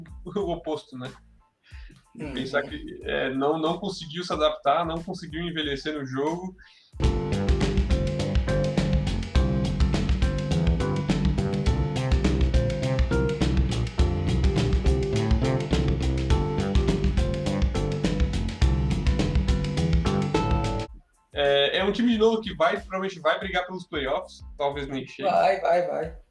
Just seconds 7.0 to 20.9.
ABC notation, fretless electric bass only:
X:1
M:4/4
L:1/16
Q:"Swing 16ths" 1/4=104
K:Gdor
V:1 name="Fretless electric bass" clef=bass
G,,, z G,, z G,,,2 F,,, z G,, z G,,, z G,,,2 F,,, z | C,,2 G,,, z F,,, z G,,, z E,,2 G,, z G,,,2 G,,2 | C,, z C, z C,,2 B,,, z C, z C,, z C,,2 B,,, z | F,,2 C,, z B,,, z C,, z A,,2 C, z C,,2 C,,2 |
G,,, z G,, z G,,,2 F,,, z G,, z G,,, z G,,,2 F,,, z | C,,2 G,,, z F,,, z G,,, z E,,2 G,, z G,,,2 G,,, z |]